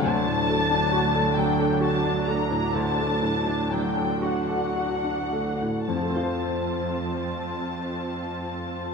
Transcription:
X:1
M:6/8
L:1/16
Q:3/8=39
K:Dphr
V:1 name="Violin section"
a6 g2 a2 b2 | a4 g2 ^f6 | a12 |]
V:2 name="Viola section"
[^F,D]12- | [^F,D]6 [D^F]6 | [CF]12 |]
V:3 name="Grand piano"
D,, A,, A, D ^F A ^F, A F D A, A,, | D,, A, A,, D ^F, A ^F A F D A, A,, | [F,,F,A,CFc]12 |]
V:4 name="Harp"
z12 | z12 | [F,A,CFc]12 |]
V:5 name="Harp" clef=bass
[D,^F,A,D]12- | [D,^F,A,D]12- | [D,^F,A,D]12 |]
V:6 name="Cello section" clef=bass
D,,12- | D,,12 | F,,12 |]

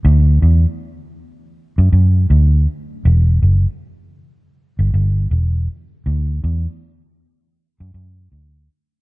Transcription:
X:1
M:4/4
L:1/16
Q:"Swing 16ths" 1/4=80
K:Em
V:1 name="Fingered electric bass" clef=bass
D,,2 E,, z6 F,, F,,2 D,,2 z2 | E,,,2 F,,, z6 G,,, G,,,2 E,,,2 z2 | D,,2 E,, z6 F,, F,,2 D,,2 z2 |]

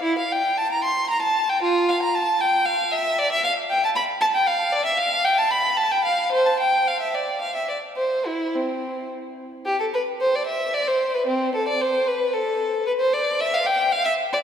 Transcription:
X:1
M:3/4
L:1/16
Q:1/4=113
K:F
V:1 name="Violin"
E f g2 a b c'2 b a2 g | F2 f b a2 g2 f2 e2 | [K:C] d e f2 g a b2 a g f2 | d e f2 g a b2 a g f2 |
c a g2 f e d2 f e d2 | c2 E2 C4 z4 | G A B2 c d e2 d c2 B | C2 A d c2 B2 A4 |
B c d2 e f g2 f e2 d |]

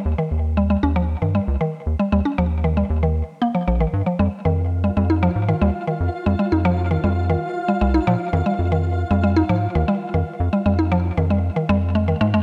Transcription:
X:1
M:4/4
L:1/16
Q:1/4=116
K:Fm
V:1 name="Synth texture"
z16 | z16 | [Ff]16- | [Ff]16- |
[Ff]16- | [Ff]16 |]
V:2 name="Synth arpeggio sound" clef=bass
z E, z2 G, G, D F, z E, G, z E, z2 G, | G, D F, z E, G, z E, z2 B, F, F, E, z F, | G, z E, z2 G, G, E F, z E, G, z E, z2 | G, G, E F, z E, G, z E, z2 G, G, E F, z |
E, G, z E, z2 G, G, E F, z E, G, z E, z | z G, G, E F, z E, G, z E, G, z A, E, A, A, |]
V:3 name="Analog synth bass" clef=bass
E,, z E,,4 E,,3 G,, z D,, z2 E,, z | E,, z E,,4 E,,3 z3 B,,, z G,, z | F,, z F,,4 F,,3 A,, z E,, z2 F,, z | F,, z F,,4 F,,3 z3 C,, z B,, z |
F,, z F,,4 F,,3 A,, z E,, z2 F,, z | F,, z F,,4 F,,3 z F,,4 A,, F,, |]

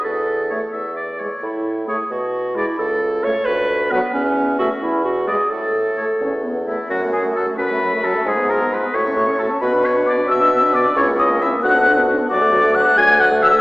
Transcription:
X:1
M:6/8
L:1/16
Q:3/8=89
K:A
V:1 name="Flute"
z4 e z4 z e z | z4 e z4 z e z | z4 e z4 z f z | z4 e z4 z e z |
z4 e z4 z e2 | [K:F#m] f2 g2 a2 b4 a2 | _a2 ^a2 _c'2 ^c'4 =a2 | b2 c'2 d'2 e'4 d'2 |
c'2 ^d'2 e'2 f'4 z2 | [K:Dlyd] d'4 f'2 g'2 f'2 e'2 |]
V:2 name="Oboe"
z4 c z e2 d2 c2 | z4 c z4 z d z | z4 c z4 z B z | z4 e z4 z d z |
z4 c z4 z E2 | [K:F#m] F2 G2 A2 B4 A2 | _A2 ^A2 _c2 ^c4 =A2 | B2 c2 d2 e4 d2 |
c2 ^d2 e2 f4 z2 | [K:Dlyd] d4 f2 g2 f2 e2 |]
V:3 name="Clarinet"
A6 z6 | E4 G2 F4 E2 | A4 c2 B4 B,2 | C4 F2 E2 F2 G2 |
A8- A2 z2 | [K:F#m] C F C F C F C F C F C F | =F _A F A F A ^F =A F A F A | F B F B F B F B F B F B |
E C E C E C F D F D F D | [K:Dlyd] F A F A F A F A F A F A |]
V:4 name="French horn"
z4 A, z4 z G, z | z4 A, z4 z G, z | z4 A, z4 z F, z | z4 A, z4 z G, z |
z4 A, z C2 B,2 A,2 | [K:F#m] F, A, F, A, F, A, F, A, F, A, F, A, | _A, _C A, C A, C =A, ^C A, C A, C | B, D B, D B, D B, D B, D B, D |
C ^A, C A, C A, D B, D B, D B, | [K:Dlyd] F, A, F, A, F, A, F, A, F, A, F, A, |]
V:5 name="Bassoon" clef=bass
E,,6 E,,6 | A,,6 B,,6 | C,,6 D,,6 | E,,6 E,,6 |
A,,6 E,,6 | [K:F#m] F,,6 F,,6 | _A,,6 =A,,6 | B,,6 B,,6 |
C,,6 D,,6 | [K:Dlyd] D,,6 D,,6 |]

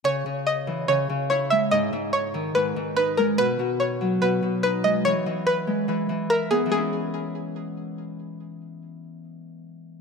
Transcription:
X:1
M:4/4
L:1/8
Q:1/4=144
K:C#m
V:1 name="Synth pluck"
c2 d2 c2 c e | d2 c2 B2 B ^A | B2 c2 B2 B d | c2 B4 ^A G |
G6 z2 | z8 |]
V:2 name="Harp" clef=bass
C, C,2 E, C, C, E G, | G,, G,,2 D, G,, G,, D G, | B,, B,,2 F, B,, B,, D G, | E, E,2 G, E, E, e B, |
[E,G,CE]8- | [E,G,CE]8 |]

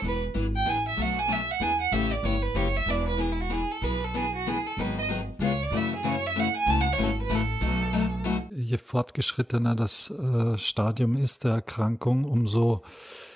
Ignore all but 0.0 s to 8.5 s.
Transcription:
X:1
M:3/4
L:1/8
Q:"Swing" 1/4=190
K:Emix
V:1 name="Violin"
B z2 =g ^g e | f g e f g f | e d c B c e | d B (3G E F G A |
B A G F G A | B ^d z2 c =d | e G c e f g | (3a f c A B A2- |
A4 z2 |]
V:2 name="Steel-string acoustic guitar"
[E,B,DG] z [E,B,DG] z [E,B,DG] z | [B,,F,A,DF] z [B,,F,A,DF] z [E,B,DG] z | [C,E,A,C=G] z [C,E,A,CG] z [C,E,A,CG] z | [E,B,DG] z [E,B,DG] z [E,B,DG] z |
[E,B,DG] z [E,B,DG] z [E,B,DG] z | [^D,F,B,^DG] z [D,F,B,DG] z [C,G,B,^EG] z | [C,E,A,CF] z [C,E,A,CF] z [C,E,A,CF] z | [C,E,A,CF] z [C,E,A,CF] z [C,E,A,CF] z |
[B,,F,A,^DF] z [B,,F,A,DF] z [B,,F,A,DF] z |]
V:3 name="Upright bass" clef=bass
E,,,2 G,,,2 A,,,2 | B,,,4 E,,2 | A,,,2 =G,,,2 F,,,2 | E,,,6 |
B,,,6 | G,,,4 C,,2 | F,,6 | C,,2 G,,,2 A,,,2 |
B,,,6 |]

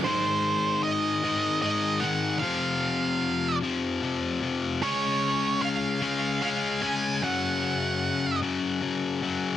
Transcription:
X:1
M:6/8
L:1/8
Q:3/8=50
K:G#m
V:1 name="Lead electric guitar"
^B2 d2 d f | =f3 z3 | c2 ^e2 e g | f3 z3 |]
V:2 name="Overdriven electric guitar" clef=bass
[G,,D,G,]3 [G,,D,G,] [G,,D,G,] [G,,D,G,] | [=F,,=C,=F,]3 [F,,C,F,] [F,,C,F,] [F,,C,F,] | [C,G,C]3 [C,G,C] [C,G,C] [C,G,C] | [F,,C,F,]3 [F,,C,F,] [F,,C,F,] [F,,C,F,] |]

